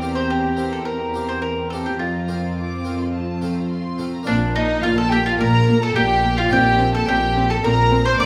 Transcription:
0.00 1.95 E2 medium
0.00 1.96 E2 soft
0.00 0.42 A#3 soft
0.00 1.96 C4 soft
0.00 0.42 C4 soft
0.00 1.99 G4 medium
0.00 0.43 G4 soft
0.00 0.13 D5 medium
0.00 1.98 A#5 medium
0.15 0.29 C5 medium
0.30 0.69 G4 medium
0.57 0.77 A#3 soft
0.57 0.78 C4 soft
0.57 0.78 G4 soft
0.73 0.85 A4 medium
0.85 1.25 A#4 medium
1.14 1.55 A#3 soft
1.14 1.56 C4 soft
1.14 1.56 G4 soft
1.29 1.41 C5 medium
1.42 1.69 A#4 medium
1.70 1.93 A#3 soft
1.70 1.93 C4 soft
1.70 1.93 G4 soft
1.70 1.84 A4 medium
1.86 1.99 G4 medium
1.99 4.03 F2 soft
1.99 4.07 F2 soft
1.99 4.03 C4 soft
1.99 4.03 F4 soft
1.99 3.66 F4 medium
1.99 2.50 A#5 soft
2.28 2.69 A#3 soft
2.28 2.70 C4 soft
2.28 2.70 F4 soft
2.57 2.97 D6 medium
2.85 3.05 A#3 soft
2.85 3.05 C4 soft
2.85 3.06 F4 soft
3.00 3.14 C6 soft
3.14 3.56 A5 soft
3.41 3.83 A3 soft
3.41 3.83 C4 soft
3.41 3.83 F4 soft
3.57 3.71 A#5 soft
3.71 4.12 C6 medium
3.98 4.19 A3 soft
3.98 4.19 C4 soft
3.98 4.19 F4 soft
4.15 4.28 A#5 soft
4.23 6.45 A#3 medium
4.23 6.46 D4 medium
4.23 4.53 D4 medium
4.23 4.35 D4 medium
4.23 6.47 F4 medium
4.27 4.77 A#1 medium
4.27 4.74 A#2 medium
4.27 4.77 A#2 medium
4.27 4.35 A#3 medium
4.27 4.36 D5 medium
4.55 4.64 A#3 medium
4.55 4.83 D#4 medium
4.55 4.82 D#4 medium
4.55 4.83 D#5 medium
4.82 5.33 A#1 medium
4.82 5.30 A#2 medium
4.82 5.33 A#2 medium
4.82 4.92 A#3 medium
4.82 4.88 F4 medium
4.82 4.96 F4 medium
4.82 4.97 F5 loud
4.97 5.11 A4 medium
4.97 5.12 A5 loud
5.11 5.19 A#3 medium
5.11 5.25 G4 medium
5.11 5.26 G5 loud
5.25 5.39 F4 medium
5.25 5.31 F5 medium
5.39 5.89 A#1 medium
5.39 5.86 A#2 medium
5.39 5.89 A#2 medium
5.39 5.48 A#3 medium
5.39 5.81 A#4 medium
5.39 5.79 A#4 medium
5.39 5.81 A#5 loud
5.69 5.77 A#3 medium
5.82 5.96 A4 medium
5.82 5.95 A4 medium
5.82 5.96 A5 medium
5.95 6.45 A#1 medium
5.95 6.45 A#2 medium
5.95 6.42 A#2 medium
5.95 6.04 A#3 medium
5.95 6.37 G4 medium
5.95 6.35 G4 medium
5.95 6.37 G5 loud
6.24 6.32 A#3 medium
6.38 6.51 F4 medium
6.38 6.52 F4 medium
6.38 6.52 F5 medium
6.49 7.01 A#1 medium
6.49 7.01 A#2 medium
6.49 6.98 A#2 medium
6.49 8.25 C4 medium
6.49 6.60 C4 medium
6.49 8.25 D#4 medium
6.49 6.94 G4 medium
6.49 6.91 G4 medium
6.49 6.93 G5 loud
6.79 6.87 C4 medium
6.94 7.08 A4 medium
6.94 7.07 A4 medium
6.94 7.07 A5 medium
7.06 7.57 A#1 medium
7.06 7.53 A#2 medium
7.06 7.57 A#2 medium
7.06 7.16 C4 medium
7.06 7.50 G4 medium
7.06 7.47 G4 medium
7.06 7.50 G5 loud
7.36 7.44 C4 medium
7.49 7.64 A4 medium
7.49 7.63 A4 medium
7.49 7.55 A5 loud
7.63 8.13 A#1 medium
7.63 8.13 A#2 medium
7.63 8.10 A#2 medium
7.63 7.73 C4 medium
7.63 8.05 A#4 medium
7.63 8.03 A#4 medium
7.63 8.05 A#5 loud
7.91 7.99 C4 medium
8.05 8.19 C5 medium
8.05 8.20 C5 medium
8.05 8.20 C6 loud
8.18 8.25 A#1 medium
8.18 8.25 A#2 medium
8.18 8.25 C4 medium
8.18 8.25 D5 medium
8.18 8.25 D5 loud
8.18 8.25 D6 loud

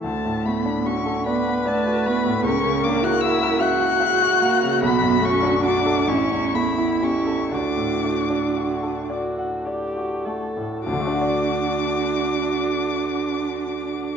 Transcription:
0.04 2.42 D2 medium
0.04 0.47 A3 medium
0.04 0.47 A5 medium
0.25 0.58 A2 soft
0.46 0.79 A3 soft
0.46 0.86 B3 medium
0.46 0.87 B5 medium
0.66 0.99 D4 medium
0.84 1.29 C#4 medium
0.84 1.19 F#4 medium
0.84 1.26 C#6 medium
1.06 1.39 A4 medium
1.26 1.65 B3 medium
1.26 2.47 B4 medium
1.26 1.59 D5 medium
1.26 1.68 B5 medium
1.48 1.80 F#5 medium
1.65 2.08 A3 medium
1.65 1.98 D5 medium
1.65 2.07 A5 medium
1.86 2.18 F#4 medium
2.06 2.38 A3 medium
2.06 2.46 B3 medium
2.06 2.44 B5 medium
2.25 2.45 A2 medium
2.43 4.78 C#2 medium
2.43 2.83 C#4 medium
2.43 3.63 A#4 medium
2.43 2.85 C#6 loud
2.64 2.96 C#3 medium
2.84 3.15 A#3 medium
2.84 3.05 D4 medium
2.84 3.05 D6 loud
3.02 3.34 E4 medium
3.02 3.25 F#4 medium
3.02 3.23 F#6 loud
3.21 3.61 E4 loud
3.21 3.54 F#4 medium
3.21 3.62 E6 loud
3.42 3.74 A#4 medium
3.60 4.81 F#4 loud
3.60 6.08 F#4 loud
3.60 3.93 E5 medium
3.60 4.83 F#6 loud
3.80 4.13 F#5 medium
4.00 4.34 E5 medium
4.21 4.55 F#4 medium
4.42 4.75 A#3 medium
4.63 4.83 C#3 medium
4.81 6.05 B1 medium
4.81 5.24 B3 loud
4.81 5.27 B5 loud
5.01 5.35 F#2 medium
5.21 5.56 A3 medium
5.21 5.62 C#4 loud
5.21 5.65 C#6 loud
5.42 5.77 D4 medium
5.62 6.09 D4 medium
5.62 5.99 F#4 medium
5.62 6.09 D6 loud
5.86 6.09 A4 medium
6.08 7.48 A1 medium
6.08 6.55 C#4 medium
6.08 7.53 E4 medium
6.08 6.56 C#6 loud
6.31 6.69 E2 medium
6.53 6.93 A3 medium
6.53 7.03 B3 medium
6.53 7.05 B5 medium
6.78 7.17 E4 medium
7.01 7.51 C#4 medium
7.01 7.42 G4 medium
7.01 7.55 C#6 medium
7.26 7.52 A4 medium
7.51 10.80 D2 medium
7.51 9.07 D4 medium
7.51 8.99 F#4 medium
7.51 9.11 D6 medium
7.77 8.19 A2 soft
8.04 8.46 A3 soft
8.30 8.73 D4 soft
8.57 9.00 F#4 soft
8.83 9.27 A4 soft
9.09 9.67 F#4 medium
9.09 9.55 D5 soft
9.38 9.84 F#5 soft
9.66 10.26 G4 medium
9.66 10.14 D5 soft
9.96 10.44 F#4 soft
10.25 10.73 A3 soft
10.25 10.84 A4 medium
10.56 10.85 A2 soft
10.84 14.16 D2 medium
10.84 14.16 D4 medium
10.84 14.16 F#4 medium
10.84 14.16 D6 loud
10.93 14.16 D3 medium
11.00 14.16 A3 medium
11.07 14.16 D4 medium
11.14 14.16 F#4 medium
11.21 14.16 D5 medium

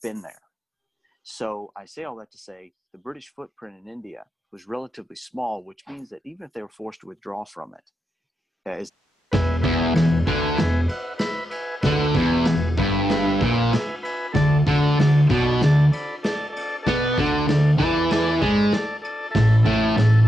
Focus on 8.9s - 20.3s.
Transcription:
9.32 9.63 E1 medium
9.32 9.59 E2 medium
9.32 9.56 B4 loud
9.32 9.57 E5 loud
9.32 9.58 G#5 loud
9.32 kick loud
9.32 snare loud
9.32 ride medium
9.61 9.94 E1 medium
9.61 9.93 E2 loud
9.61 9.87 B4 medium
9.61 9.87 E5 medium
9.61 9.88 G#5 medium
9.61 kick loud
9.61 ride medium
9.93 10.25 E1 medium
9.93 10.21 E2 medium
9.93 10.18 B4 medium
9.93 10.18 E5 medium
9.93 10.19 G#5 medium
9.93 snare loud
9.93 ride loud
10.25 10.57 D2 loud
10.25 10.58 D3 loud
10.25 10.50 B4 medium
10.25 10.50 E5 medium
10.25 10.51 G#5 medium
10.25 kick loud
10.25 ride medium
10.55 10.84 E2 medium
10.55 10.81 B4 loud
10.55 10.81 E5 loud
10.55 10.81 G#5 loud
10.55 snare loud
10.55 ride loud
10.61 10.89 E1 medium
10.88 11.13 B4 medium
10.88 11.14 E5 medium
10.88 11.14 F#5 medium
10.88 ride medium
11.18 11.43 B4 medium
11.18 11.44 E5 medium
11.18 11.44 B5 loud
11.18 snare loud
11.18 ride loud
11.50 11.75 B4 medium
11.50 11.75 E5 medium
11.50 11.76 G#5 medium
11.50 ride medium
11.81 12.13 D2 medium
11.81 12.06 B4 loud
11.81 12.07 E5 medium
11.81 12.08 F#5 loud
11.81 kick loud
11.81 snare loud
11.81 ride loud
11.85 12.15 D3 loud
12.14 12.44 E1 medium
12.14 12.46 E2 loud
12.14 12.39 B4 medium
12.14 12.39 E5 medium
12.14 12.40 G#5 medium
12.14 kick loud
12.14 ride medium
12.43 12.76 E1 medium
12.43 12.69 B4 medium
12.43 12.69 E5 medium
12.43 12.70 G#5 medium
12.43 snare loud
12.43 ride loud
12.48 12.72 E2 medium
12.77 13.37 G1 loud
12.77 13.40 G2 loud
12.77 13.02 B4 medium
12.77 13.02 E5 medium
12.77 13.02 B5 medium
12.77 kick loud
12.77 ride medium
13.09 13.33 B4 loud
13.09 13.34 E5 loud
13.09 13.35 B5 loud
13.09 snare loud
13.09 ride medium
13.38 13.70 A#1 medium
13.38 13.72 A#2 loud
13.38 13.64 B4 medium
13.38 13.55 E5 medium
13.38 13.64 G#5 medium
13.38 kick loud
13.38 ride medium
13.56 13.71 F#5 medium
13.71 13.95 B4 medium
13.71 13.95 E5 medium
13.71 13.96 G#5 loud
13.71 snare loud
13.71 ride loud
14.03 14.27 B4 medium
14.03 14.27 E5 medium
14.03 14.28 G#5 medium
14.03 14.33 B5 medium
14.03 ride medium
14.33 14.64 D2 medium
14.33 14.60 D3 medium
14.33 14.58 A4 loud
14.33 14.59 D5 loud
14.33 14.59 A5 loud
14.33 kick loud
14.33 snare loud
14.33 ride medium
14.67 14.96 D2 medium
14.67 14.97 D3 loud
14.67 14.91 A4 medium
14.67 14.92 D5 medium
14.67 14.91 E5 medium
14.67 kick loud
14.67 ride medium
14.97 15.27 D2 medium
14.97 15.24 D3 medium
14.97 15.21 A4 medium
14.97 15.21 D5 medium
14.97 15.21 A5 medium
14.97 snare loud
14.97 ride loud
15.30 15.59 B1 loud
15.30 15.60 B2 loud
15.30 15.54 A4 medium
15.30 15.54 D5 medium
15.30 15.55 A5 medium
15.30 kick loud
15.30 ride medium
15.61 15.90 D2 medium
15.61 15.87 D3 medium
15.61 15.85 A4 loud
15.61 15.86 D5 loud
15.61 snare loud
15.61 ride loud
15.66 15.86 A5 loud
15.91 16.15 A4 medium
15.91 16.15 D5 medium
15.91 16.16 B5 medium
15.91 ride medium
16.23 16.46 A4 medium
16.23 16.47 D5 medium
16.23 16.47 A5 loud
16.23 snare loud
16.23 ride loud
16.50 16.75 A4 medium
16.50 16.77 D5 medium
16.50 16.77 A5 medium
16.56 ride medium
16.82 17.08 A4 loud
16.82 17.08 D5 medium
16.82 17.08 A5 loud
16.82 kick loud
16.82 ride loud
16.87 17.15 B2 medium
16.87 17.16 B3 loud
16.87 snare loud
17.11 17.37 A4 medium
17.11 17.38 D5 medium
17.11 17.39 A5 medium
17.17 17.46 D2 medium
17.17 17.46 D3 loud
17.17 kick loud
17.17 ride medium
17.46 17.77 D2 medium
17.46 17.73 D3 medium
17.46 17.71 A4 medium
17.46 17.71 D5 medium
17.46 17.72 A5 medium
17.46 snare loud
17.46 ride loud
17.78 18.38 E2 medium
17.78 18.40 E3 loud
17.78 kick loud
17.78 ride medium
17.83 18.05 A4 medium
17.83 18.05 D5 medium
17.83 18.05 A5 medium
18.11 18.35 A4 loud
18.11 18.35 D5 medium
18.11 18.35 A5 loud
18.11 snare loud
18.11 ride medium
18.42 18.71 G#2 medium
18.42 18.72 G#3 loud
18.42 18.66 A4 medium
18.42 18.66 D5 medium
18.42 18.66 B5 medium
18.42 kick loud
18.42 ride medium
18.72 18.97 A4 medium
18.72 18.97 D5 medium
18.72 18.97 A5 loud
18.72 snare loud
18.72 ride medium
19.02 19.27 A4 medium
19.02 19.27 D5 medium
19.02 19.28 A5 medium
19.02 ride medium
19.31 19.57 A4 loud
19.31 19.57 E5 loud
19.31 19.57 A5 loud
19.35 19.64 A1 medium
19.35 19.61 A2 medium
19.35 kick loud
19.35 snare loud
19.35 crash loud
19.63 19.96 A1 loud
19.63 19.96 A2 loud
19.63 19.89 A4 medium
19.63 19.89 E5 medium
19.63 19.89 A5 medium
19.63 kick loud
19.63 ride medium
19.94 20.27 A1 medium
19.94 20.23 A2 medium
19.94 20.20 A4 medium
19.94 20.20 E5 medium
19.94 20.21 A5 medium
19.94 ride loud
19.99 snare loud
20.24 20.28 A4 medium

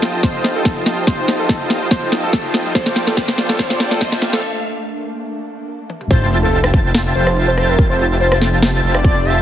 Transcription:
0.00 0.21 F1 medium
0.00 2.71 F3 medium
0.00 2.72 D#4 medium
0.00 0.22 F4 medium
0.00 2.72 G4 medium
0.00 2.71 A4 medium
0.00 0.22 C5 medium
0.00 0.22 D#5 medium
0.00 0.22 G5 medium
0.00 0.22 A5 loud
0.00 snare medium
0.00 closed hi-hat medium
0.00 riser medium
0.23 1.05 F1 medium
0.23 1.05 F4 medium
0.23 1.05 C5 medium
0.23 0.39 C5 loud
0.23 1.05 D#5 medium
0.23 1.05 G5 medium
0.23 1.05 A5 medium
0.23 kick loud
0.23 snare medium
0.23 closed hi-hat medium
0.44 snare medium
0.44 closed hi-hat medium
0.55 0.71 A4 medium
0.65 kick loud
0.65 snare medium
0.65 closed hi-hat medium
0.76 closed hi-hat medium
0.86 snare medium
0.86 closed hi-hat medium
1.07 1.89 F1 medium
1.07 1.89 F4 medium
1.07 1.89 C5 medium
1.07 1.23 C5 loud
1.07 1.89 D#5 medium
1.07 1.89 G5 medium
1.07 1.89 A5 loud
1.07 kick loud
1.07 snare medium
1.07 closed hi-hat medium
1.28 snare medium
1.28 closed hi-hat medium
1.39 1.55 A4 medium
1.49 kick medium
1.49 snare medium
1.49 closed hi-hat medium
1.60 closed hi-hat soft
1.65 closed hi-hat medium
1.70 snare medium
1.70 closed hi-hat medium
1.91 2.73 F1 loud
1.91 2.73 F4 medium
1.91 2.07 C5 loud
1.91 2.73 C5 medium
1.91 2.73 D#5 medium
1.91 2.73 G5 medium
1.91 2.73 A5 loud
1.91 kick loud
1.91 snare medium
1.91 closed hi-hat medium
2.12 snare medium
2.12 closed hi-hat medium
2.23 2.39 A4 medium
2.33 kick loud
2.33 snare medium
2.33 closed hi-hat medium
2.44 closed hi-hat medium
2.54 snare medium
2.54 closed hi-hat medium
2.75 3.15 A#1 loud
2.75 6.07 A3 medium
2.75 6.07 A#3 medium
2.75 6.07 D4 medium
2.75 3.15 F4 medium
2.75 3.15 C5 medium
2.75 2.91 C5 loud
2.75 3.15 D5 medium
2.75 3.15 G5 medium
2.75 3.15 A5 loud
2.75 kick loud
2.75 snare medium
2.75 closed hi-hat medium
2.86 snare medium
2.96 snare medium
2.96 closed hi-hat medium
3.07 3.15 A4 medium
3.07 snare medium
3.17 3.57 A#1 medium
3.17 3.57 F4 medium
3.17 3.57 C5 medium
3.17 3.33 C5 loud
3.17 3.57 D5 medium
3.17 3.57 G5 medium
3.17 3.57 A5 loud
3.17 kick loud
3.17 snare medium
3.17 closed hi-hat medium
3.28 snare medium
3.28 closed hi-hat soft
3.33 closed hi-hat medium
3.38 snare medium
3.38 closed hi-hat medium
3.49 3.58 A4 medium
3.49 snare medium
3.59 3.99 A#1 medium
3.59 3.99 F4 medium
3.59 3.75 C5 loud
3.59 3.99 C5 medium
3.59 3.99 D5 medium
3.59 3.99 G5 medium
3.59 3.99 A5 loud
3.59 kick loud
3.59 snare medium
3.59 closed hi-hat medium
3.70 snare medium
3.80 snare loud
3.80 closed hi-hat medium
3.91 3.99 A4 medium
3.91 snare medium
4.01 4.41 A#1 loud
4.01 4.41 F4 medium
4.01 4.17 C5 loud
4.01 4.41 C5 medium
4.01 4.41 D5 medium
4.01 4.41 G5 medium
4.01 4.41 A5 loud
4.01 kick loud
4.01 snare medium
4.01 closed hi-hat medium
4.12 snare medium
4.12 closed hi-hat medium
4.22 snare loud
4.22 closed hi-hat medium
4.33 4.41 A4 loud
4.33 snare medium
5.90 high tom medium
6.01 mid tom medium
6.10 7.14 F1 loud
6.10 9.41 F3 medium
6.10 9.41 C4 medium
6.10 7.13 F4 medium
6.10 9.41 A4 medium
6.10 6.27 C5 loud
6.10 7.13 C5 medium
6.10 9.41 E5 medium
6.10 7.13 E5 medium
6.10 7.13 G5 medium
6.10 7.13 A5 loud
6.10 7.13 A6 loud
6.10 kick loud
6.10 closed hi-hat medium
6.10 crash loud
6.10 sub drop medium
6.32 closed hi-hat medium
6.43 6.58 A4 medium
6.53 closed hi-hat medium
6.64 cross-stick medium
6.64 closed hi-hat medium
6.69 closed hi-hat medium
6.74 kick loud
6.74 closed hi-hat medium
6.94 snare loud
6.94 closed hi-hat medium
7.15 7.77 F1 loud
7.15 7.76 F4 loud
7.15 7.32 C5 loud
7.15 7.76 C5 medium
7.15 7.76 E5 medium
7.15 7.76 G5 medium
7.15 7.76 A5 loud
7.15 7.76 A6 loud
7.15 closed hi-hat medium
7.27 cross-stick medium
7.37 closed hi-hat medium
7.48 7.70 C5 medium
7.48 closed hi-hat medium
7.58 cross-stick medium
7.58 closed hi-hat medium
7.69 7.79 A#4 medium
7.78 8.81 F1 loud
7.78 8.81 F4 loud
7.78 8.81 C5 medium
7.78 8.81 E5 medium
7.78 8.81 G5 medium
7.78 8.81 A5 loud
7.78 8.81 A6 loud
7.78 kick loud
7.78 closed hi-hat medium
7.90 8.05 C5 medium
7.99 closed hi-hat medium
8.21 8.42 C5 loud
8.21 closed hi-hat medium
8.32 cross-stick medium
8.32 closed hi-hat medium
8.37 closed hi-hat medium
8.41 snare medium
8.41 closed hi-hat medium
8.62 snare loud
8.62 closed hi-hat medium
8.83 9.41 F1 medium
8.83 9.41 F4 medium
8.83 9.41 C5 medium
8.83 9.41 E5 medium
8.83 9.41 G5 medium
8.83 9.41 A5 loud
8.83 9.41 A6 loud
8.83 closed hi-hat medium
8.94 9.27 D5 loud
8.94 cross-stick medium
9.04 kick loud
9.04 closed hi-hat medium
9.16 closed hi-hat medium
9.25 9.37 E5 medium
9.25 closed hi-hat medium

